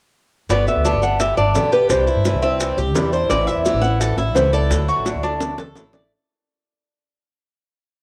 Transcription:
0.49 upright bass G1, steel-string acoustic guitar B2 D3 G3 B3 G4, cuban tres B3, nylon-string guitar D5, high bongo, maracas
0.68 nylon-string guitar E5, high bongo, maracas
0.76 upright bass D2
0.84 steel-string acoustic guitar B2 D3 G3 B3 G4, cuban tres D4, high bongo, maracas
0.93 upright bass G1
1.02 steel-string acoustic guitar G3 B3 G4, nylon-string guitar F#5, high bongo, maracas
1.20 steel-string acoustic guitar D3 G3 B3 G4, cuban tres G4, nylon-string guitar E5, high bongo, maracas
1.37 upright bass G1, cuban tres D4, nylon-string guitar D5, muted steel-string acoustic guitar stroke, high bongo, maracas
1.55 upright bass B1, steel-string acoustic guitar B2 D3 G3 B3 G4, high bongo, low bongo, maracas
1.72 steel-string acoustic guitar G3 B3 G4, cuban tres G4, nylon-string guitar B4, maracas
1.89 upright bass C2, steel-string acoustic guitar C3 E3 G3 D4 E4, nylon-string guitar C5, high bongo, maracas
2.07 cuban tres E4, high bongo, maracas
2.16 upright bass G2
2.24 steel-string acoustic guitar C3 E3 G3 D4 E4, high bongo, maracas
2.33 upright bass C2
2.42 steel-string acoustic guitar G3 D4 E4, cuban tres C4, nylon-string guitar E5, high bongo, maracas
2.60 steel-string acoustic guitar E3 G3 D4 E4, high bongo, maracas
2.77 upright bass C2, cuban tres G4, muted steel-string acoustic guitar stroke, high bongo, maracas
2.94 upright bass E2, steel-string acoustic guitar C3 E3 G3 D4 E4, high bongo, low bongo, maracas
3.12 steel-string acoustic guitar G3 D4 E4, cuban tres C5, maracas
3.30 upright bass A1, steel-string acoustic guitar E3 B3 C4 E4, nylon-string guitar D5, high bongo, maracas
3.47 nylon-string guitar E5, high bongo, maracas
3.56 upright bass E2
3.65 steel-string acoustic guitar E3 B3 C4 E4, cuban tres E4, high bongo, maracas
3.74 upright bass A1
3.81 steel-string acoustic guitar B3 C4 E4, nylon-string guitar F#5, high bongo, maracas
4.00 steel-string acoustic guitar E3 B3 C4 E4, cuban tres A4, high bongo, maracas
4.17 upright bass A1, cuban tres E4, nylon-string guitar E5, muted steel-string acoustic guitar stroke, high bongo, maracas
4.35 upright bass C#2, steel-string acoustic guitar E3 B3 C4 E4, nylon-string guitar C5, high bongo, low bongo, maracas
4.53 steel-string acoustic guitar B3 C4 E4, cuban tres A4, nylon-string guitar D5, maracas
4.70 upright bass D2, steel-string acoustic guitar D3 F#3 A3 D4 E4, high bongo, maracas
4.88 cuban tres F#4, high bongo, maracas
4.96 upright bass A1
5.05 steel-string acoustic guitar D3 F#3 A3 D4 E4, high bongo, maracas
5.14 upright bass D2
5.23 steel-string acoustic guitar A3 D4 E4, cuban tres D4, high bongo, maracas
5.40 steel-string acoustic guitar F#3 A3 D4 E4, low bongo, maracas
5.58 upright bass D2, cuban tres A4, muted steel-string acoustic guitar stroke, low bongo, maracas
5.75 upright bass A1, steel-string acoustic guitar D3 F#3 A3 D4 E4, low bongo, maracas
5.93 steel-string acoustic guitar A3 D4 E4, cuban tres D5, low bongo, maracas

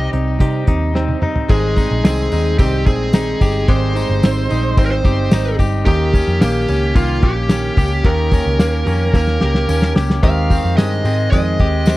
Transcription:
Already playing: steel-string acoustic guitar C3 G3 C4 D#4, clean electric guitar C3 D#4 G4
0.11 picked electric bass C2, steel-string acoustic guitar G3 C4 D#4, closed hi-hat
0.39 steel-string acoustic guitar C3 G3 C4 D#4, picked electric bass C3, clean electric guitar G4, kick, closed hi-hat
0.66 picked electric bass D#2, steel-string acoustic guitar G3 C4 D#4, kick, closed hi-hat
0.93 steel-string acoustic guitar C3 G3 C4 D#4, snare
1.08 high tom
1.21 steel-string acoustic guitar G3 C4 D#4, mid tom
1.36 floor tom
1.49 picked electric bass G#1, steel-string acoustic guitar G#2 D#3 G3 C4 D#4, clean electric guitar G#3, lead electric guitar G#4, kick, crash, tambourine
1.76 steel-string acoustic guitar G3 C4 D#4, kick, ride, tambourine
1.91 picked electric bass A#1
2.02 picked electric bass C2, steel-string acoustic guitar D#3 G3 C4 D#4, lead electric guitar G#4, snare, ride, tambourine
2.30 picked electric bass D#2, steel-string acoustic guitar G3 C4 D#4, ride, tambourine
2.58 picked electric bass C2, steel-string acoustic guitar G#2 D#3 G3 C4 D#4, lead electric guitar G4, kick, ride, tambourine
2.86 picked electric bass A#1, steel-string acoustic guitar G3 C4 D#4, lead electric guitar G#4, kick, ride, tambourine
3.13 steel-string acoustic guitar D#3 G3 C4 D#4, snare, ride, tambourine
3.40 picked electric bass G1, steel-string acoustic guitar G3 C4 D#4, clean electric guitar G4, kick, ride, tambourine
3.68 picked electric bass G#1, steel-string acoustic guitar G#2 D#3 G3 C4 D#4, clean electric guitar G#3 G4, lead electric guitar C5, kick, ride, tambourine
3.95 steel-string acoustic guitar G3 C4 D#4, ride, tambourine
4.09 picked electric bass G1
4.22 picked electric bass G#1, steel-string acoustic guitar D#3 G3 C4 D#4, snare, ride, tambourine
4.49 picked electric bass A#1, steel-string acoustic guitar G3 C4 D#4, ride, tambourine
4.77 picked electric bass G#1, steel-string acoustic guitar G#2 D#3 G3 C4 D#4, lead electric guitar C5, kick, ride, tambourine
4.86 lead electric guitar A#4
4.91 lead electric guitar C5
5.04 picked electric bass G1, steel-string acoustic guitar G3 C4 D#4, clean electric guitar G4, kick, ride, tambourine
5.31 picked electric bass G#1, steel-string acoustic guitar D#3 G3 C4 D#4, snare, ride, tambourine
5.59 picked electric bass G1, steel-string acoustic guitar G3 C4 D#4, clean electric guitar G4, kick, ride, tambourine
5.85 picked electric bass D#2, steel-string acoustic guitar D#3 A#3 C#4 G4, lead electric guitar G4, kick, ride, tambourine
6.13 steel-string acoustic guitar A#3 C#4 G4, kick, ride, tambourine
6.28 picked electric bass F2
6.40 picked electric bass A#1, steel-string acoustic guitar D#3 A#3 C#4 G4, lead electric guitar G4, snare, ride, tambourine
6.67 picked electric bass C#2, steel-string acoustic guitar A#3 C#4 G4, ride, tambourine
6.95 picked electric bass C2, steel-string acoustic guitar D#3 A#3 C#4 G4, lead electric guitar F4, kick, ride, tambourine
7.22 picked electric bass A#1, steel-string acoustic guitar A#3 C#4 G4, lead electric guitar G4, kick, ride
7.49 steel-string acoustic guitar D#3 A#3 C#4 G4, snare, ride, tambourine
7.76 picked electric bass C#2, steel-string acoustic guitar A#3 C#4 G4, kick, ride, tambourine
8.04 picked electric bass D#2, steel-string acoustic guitar D#3 A#3 C#4 G4, lead electric guitar A#4, kick, ride
8.31 steel-string acoustic guitar A#3 C#4 G4, kick, ride, tambourine
8.46 picked electric bass C#2
8.58 picked electric bass D#2, steel-string acoustic guitar D#3 A#3 C#4 G4, snare, ride, tambourine
8.85 picked electric bass F2, steel-string acoustic guitar A#3 C#4 G4, ride, tambourine
9.13 picked electric bass D#2, steel-string acoustic guitar D#3 A#3 C#4 G4, lead electric guitar A#4, kick, snare, tambourine
9.27 snare
9.39 picked electric bass C#2, steel-string acoustic guitar A#3 C#4 G4, snare
9.55 snare
9.67 picked electric bass D#2, steel-string acoustic guitar D#3 A#3 C#4 G4, tambourine
9.82 snare
9.95 picked electric bass C#2, steel-string acoustic guitar A#3 C#4 G4, snare, tambourine
10.10 snare
10.23 picked electric bass D#2, steel-string acoustic guitar D#3 G#3 C4 G4, lead electric guitar F5, kick, hi-hat pedal, ride, tambourine
10.50 steel-string acoustic guitar G#3 C4 G4, kick, ride, tambourine
10.64 picked electric bass F2
10.77 picked electric bass G2, steel-string acoustic guitar D#3 G#3 C4 G4, lead electric guitar D#5, snare, ride, tambourine
11.04 picked electric bass G#2, steel-string acoustic guitar G#3 C4 G4, ride, tambourine
11.31 picked electric bass F2, steel-string acoustic guitar D#3 G#3 C4 G4, lead electric guitar D#5, kick, ride, tambourine
11.59 picked electric bass D#2, steel-string acoustic guitar G#3 C4 G4, kick, ride
11.86 steel-string acoustic guitar D#3 G#3 C4, snare, ride, tambourine
11.90 steel-string acoustic guitar G4

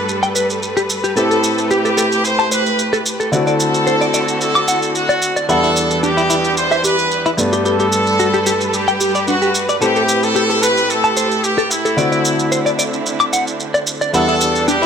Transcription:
Already playing: grand piano G2 A3 B3 D4, string section G3 A4 B4, trumpet section B4
0.09 shaker
0.23 clean electric guitar G5, shaker
0.35 clean electric guitar B4, shaker
0.50 shaker
0.63 shaker
0.77 clean electric guitar G4, shaker
0.90 shaker
1.04 clean electric guitar G4, shaker
1.16 grand piano A2 C4 E4 G4, string section A3 G4, trumpet section A4, clean electric guitar A4, shaker
1.31 clean electric guitar A4, shaker
1.44 shaker
1.58 shaker
1.71 trumpet section G4, clean electric guitar G4, shaker
1.85 clean electric guitar A4, shaker
1.98 clean electric guitar A4, shaker
2.12 shaker
2.25 trumpet section C5, shaker
2.39 clean electric guitar A5, shaker
2.52 trumpet section B4, clean electric guitar C5, shaker
2.66 shaker
2.79 shaker
2.93 clean electric guitar A4, shaker
3.06 shaker
3.20 clean electric guitar A4, shaker
3.32 grand piano D3 A3 C4 E4 F#4, string section D3 C4 E4 F#4, trumpet section A4, clean electric guitar D5, shaker
3.47 clean electric guitar D5, shaker
3.60 shaker
3.74 shaker
3.87 clean electric guitar C5, shaker
4.01 clean electric guitar D5, shaker
4.14 clean electric guitar D5, shaker
4.28 shaker
4.41 trumpet section A4, shaker
4.55 clean electric guitar D6, shaker
4.68 clean electric guitar F#5, shaker
4.82 shaker
4.95 trumpet section F#4, shaker
5.09 clean electric guitar D5, shaker
5.22 shaker
5.36 clean electric guitar D5, shaker
5.48 grand piano E2 G3 B3 D4 F#5, string section E3 G3 D4, clean electric guitar E4, trumpet section A4, shaker
5.63 clean electric guitar E4, shaker
5.76 shaker
5.91 shaker
6.03 clean electric guitar D4, trumpet section G4, shaker
6.17 clean electric guitar E4, shaker
6.30 clean electric guitar E4, shaker
6.44 shaker
6.57 trumpet section C5, shaker
6.71 clean electric guitar E5, shaker
6.84 clean electric guitar G4, trumpet section B4, shaker
6.99 shaker
7.11 shaker
7.26 clean electric guitar E4, shaker
7.37 grand piano G2 A3 B3 D4, string section G3 A4 B4, shaker
7.53 clean electric guitar G4, shaker
7.65 clean electric guitar G4, trumpet section A4, shaker
7.80 clean electric guitar G4, shaker
7.92 shaker
8.07 shaker
8.19 clean electric guitar F#4, shaker
8.34 clean electric guitar G4, shaker
8.46 clean electric guitar G4, shaker
8.61 shaker
8.67 trumpet section A4
8.74 trumpet section G4, shaker
8.88 clean electric guitar G5, shaker
9.01 clean electric guitar G4, shaker
9.15 clean electric guitar D5, shaker
9.28 clean electric guitar D4, trumpet section F#4, shaker
9.42 clean electric guitar G4, shaker
9.55 shaker
9.69 clean electric guitar D5, shaker
9.80 grand piano A2 C4 E4 G4, string section A3 G4, trumpet section G4, clean electric guitar A4, shaker
9.96 clean electric guitar A4, shaker
10.09 shaker
10.23 trumpet section A4, shaker
10.36 clean electric guitar G4, shaker
10.50 clean electric guitar A4, shaker
10.62 clean electric guitar A4, trumpet section B4, shaker
10.77 shaker
10.90 trumpet section A4, shaker
11.04 clean electric guitar A5, shaker
11.17 clean electric guitar C5, shaker
11.31 shaker
11.44 trumpet section G4, shaker
11.58 clean electric guitar A4, shaker
11.71 trumpet section E4, shaker
11.85 clean electric guitar A4, shaker
11.97 grand piano D3 A3 C4 E4 F#4, string section D3 C4 E4, clean electric guitar D5, shaker
12.12 clean electric guitar D5, shaker
12.25 shaker
12.39 shaker
12.52 clean electric guitar C5, shaker
12.66 clean electric guitar D5, shaker
12.79 clean electric guitar D5, shaker
12.93 shaker
13.06 shaker
13.20 clean electric guitar D6, shaker
13.33 clean electric guitar F#5, shaker
13.47 shaker
13.60 shaker
13.74 clean electric guitar D5, shaker
13.87 shaker
14.01 clean electric guitar D5, shaker
14.13 grand piano E2 G3 B3 D4 F#5, string section E3 G3 D4, clean electric guitar E4, trumpet section A4, shaker
14.28 clean electric guitar E4, shaker
14.41 shaker
14.55 shaker
14.68 clean electric guitar D4, trumpet section G4, shaker
14.82 clean electric guitar E4, shaker

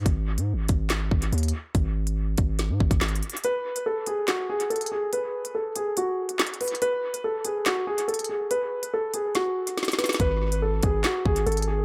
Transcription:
0.06 808-style bass G#1, kick, closed hi-hat
0.37 808-style bass G#2, closed hi-hat
0.53 808-style bass G#1
0.68 808-style bass G#1, kick, closed hi-hat
0.90 snare, clap, closed hi-hat
1.11 808-style bass G#1, kick
1.22 closed hi-hat
1.33 808-style bass D#2, closed hi-hat
1.38 closed hi-hat
1.43 closed hi-hat
1.48 closed hi-hat
1.75 808-style bass G#1, kick, closed hi-hat
2.07 closed hi-hat
2.38 808-style bass G#1, kick, closed hi-hat
2.59 snare, closed hi-hat
2.70 808-style bass G#2
2.80 808-style bass G#1, kick
2.91 808-style bass G#1, kick, closed hi-hat
3.01 808-style bass G#1, snare, clap, closed hi-hat
3.08 closed hi-hat
3.15 closed hi-hat
3.23 closed hi-hat
3.30 closed hi-hat
3.37 closed hi-hat
3.44 grand piano B4, closed hi-hat
3.76 closed hi-hat
3.86 grand piano A4
4.06 grand piano G#4, closed hi-hat
4.28 grand piano F#4, snare, clap, closed hi-hat
4.50 grand piano G#4
4.60 closed hi-hat
4.70 grand piano A4, closed hi-hat
4.76 closed hi-hat
4.81 closed hi-hat
4.86 closed hi-hat
4.92 grand piano G#4
5.13 grand piano B4, closed hi-hat
5.45 closed hi-hat
5.55 grand piano A4
5.76 grand piano G#4, closed hi-hat
5.97 grand piano F#4, closed hi-hat
6.29 closed hi-hat
6.40 snare, clap, closed hi-hat
6.47 closed hi-hat
6.54 closed hi-hat
6.61 grand piano B4, closed hi-hat, open hi-hat
6.68 closed hi-hat
6.75 closed hi-hat
6.82 grand piano B4, closed hi-hat
7.14 closed hi-hat
7.24 grand piano A4
7.45 grand piano G#4, closed hi-hat
7.66 grand piano F#4, snare, clap, closed hi-hat
7.87 grand piano G#4
7.98 closed hi-hat
8.08 grand piano A4, closed hi-hat
8.14 closed hi-hat
8.19 closed hi-hat
8.24 closed hi-hat
8.29 grand piano G#4
8.51 grand piano B4, closed hi-hat
8.83 closed hi-hat
8.94 grand piano A4
9.14 grand piano G#4, closed hi-hat
9.35 grand piano F#4, snare, closed hi-hat
9.67 closed hi-hat
9.78 snare, closed hi-hat
9.83 snare, closed hi-hat
9.88 snare, closed hi-hat
9.93 snare
9.99 grand piano B4, snare, closed hi-hat
10.04 snare, closed hi-hat
10.09 snare, closed hi-hat
10.14 snare
10.20 808-style bass G#1, grand piano B4, kick, closed hi-hat
10.52 closed hi-hat
10.62 grand piano A4
10.83 808-style bass G#1, grand piano G#4, kick, closed hi-hat
11.04 grand piano F#4, snare, clap, closed hi-hat
11.26 808-style bass G#1, grand piano G#4, kick
11.36 closed hi-hat
11.46 808-style bass G#1, grand piano A4, closed hi-hat
11.52 closed hi-hat
11.57 closed hi-hat
11.62 closed hi-hat
11.68 grand piano G#4

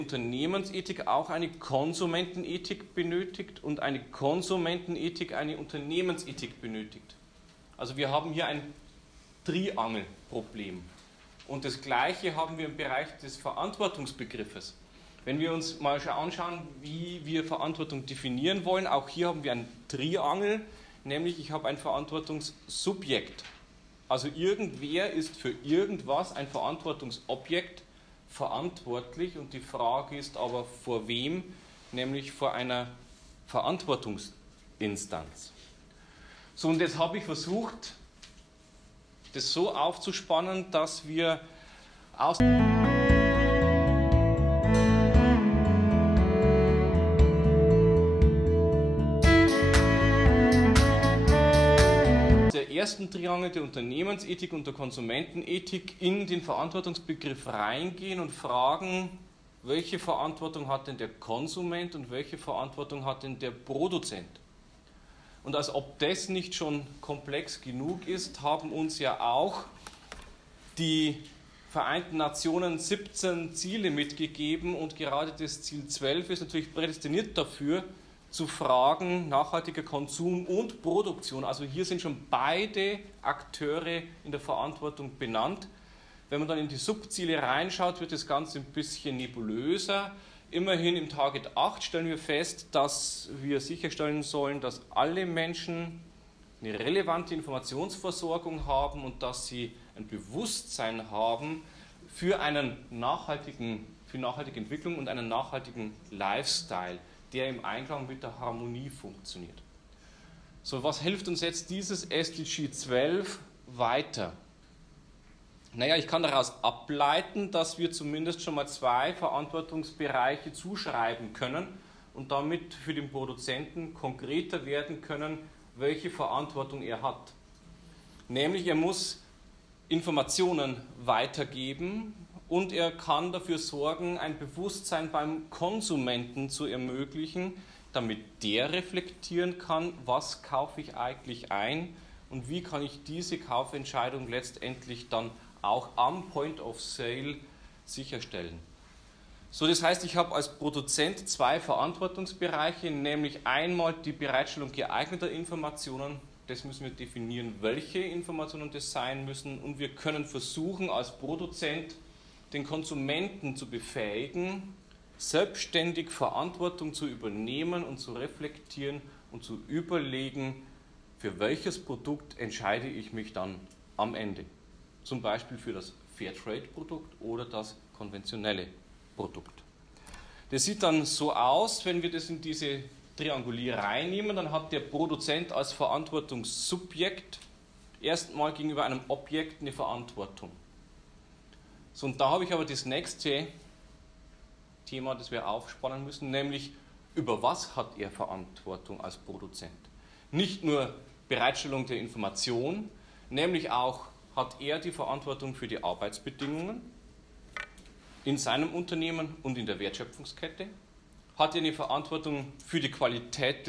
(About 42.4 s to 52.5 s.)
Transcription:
Already playing: fingered electric bass G#1, twelve-string acoustic guitar A2 E3 B3 C#4 E4, cello B3
42.58 fingered electric bass A1, cello A3, twelve-string acoustic guitar C#4
42.83 fingered electric bass B1, twelve-string acoustic guitar B3, cello C#4
43.09 fingered electric bass A1, twelve-string acoustic guitar A2 E4, kick
43.35 fingered electric bass A1, twelve-string acoustic guitar B3
43.61 fingered electric bass E2, twelve-string acoustic guitar E4
43.86 fingered electric bass C#2, twelve-string acoustic guitar C#4
44.12 fingered electric bass A1, twelve-string acoustic guitar E3, kick
44.37 fingered electric bass C#2, twelve-string acoustic guitar E4
44.63 fingered electric bass A1, cello A3, twelve-string acoustic guitar B3
44.74 twelve-string acoustic guitar C#4
44.88 fingered electric bass A1, twelve-string acoustic guitar B3
45.13 fingered electric bass D2, twelve-string acoustic guitar D3 E4, cello B3, kick
45.40 cello G#3
45.53 fingered electric bass D2
45.65 fingered electric bass F#2, twelve-string acoustic guitar E4
45.91 fingered electric bass E2, twelve-string acoustic guitar D4
46.17 cello F#3, twelve-string acoustic guitar A3, kick
46.42 fingered electric bass C#2, twelve-string acoustic guitar E4
46.67 fingered electric bass D2, twelve-string acoustic guitar D4
46.93 fingered electric bass E2, cello E3, twelve-string acoustic guitar A3
47.19 fingered electric bass D2, twelve-string acoustic guitar D3 E4, kick
47.44 fingered electric bass D2, twelve-string acoustic guitar A3
47.69 fingered electric bass A1, twelve-string acoustic guitar E4
47.95 fingered electric bass E2, twelve-string acoustic guitar D4
48.22 fingered electric bass D2, twelve-string acoustic guitar A3, kick
48.46 fingered electric bass E2, twelve-string acoustic guitar E4
48.72 fingered electric bass D2, twelve-string acoustic guitar D4
48.98 fingered electric bass D2, twelve-string acoustic guitar A3
49.22 fingered electric bass F#1, twelve-string acoustic guitar F#3, cello E4, kick, crash, tambourine
49.48 twelve-string acoustic guitar A3, cello C#4, tambourine
49.62 fingered electric bass F#1
49.74 fingered electric bass A1, twelve-string acoustic guitar E4, kick, clap, tambourine
50.01 fingered electric bass G#1, twelve-string acoustic guitar A3
50.26 cello B3, twelve-string acoustic guitar C#4, kick
50.52 fingered electric bass F#1, twelve-string acoustic guitar E4, tambourine
50.65 cello A3
50.76 fingered electric bass G#1, cello C#4, twelve-string acoustic guitar C#4, kick, clap, tambourine
51.02 fingered electric bass A1, twelve-string acoustic guitar A3, cello C#4, tambourine
51.28 fingered electric bass D2, twelve-string acoustic guitar D3, cello D4, kick, tambourine
51.53 fingered electric bass D2, twelve-string acoustic guitar A3, tambourine
51.78 fingered electric bass A1, twelve-string acoustic guitar F#4, kick, clap, tambourine
52.04 fingered electric bass C#2, twelve-string acoustic guitar A3, cello B3, tambourine
52.30 fingered electric bass A1, cello A3, twelve-string acoustic guitar C#4, kick

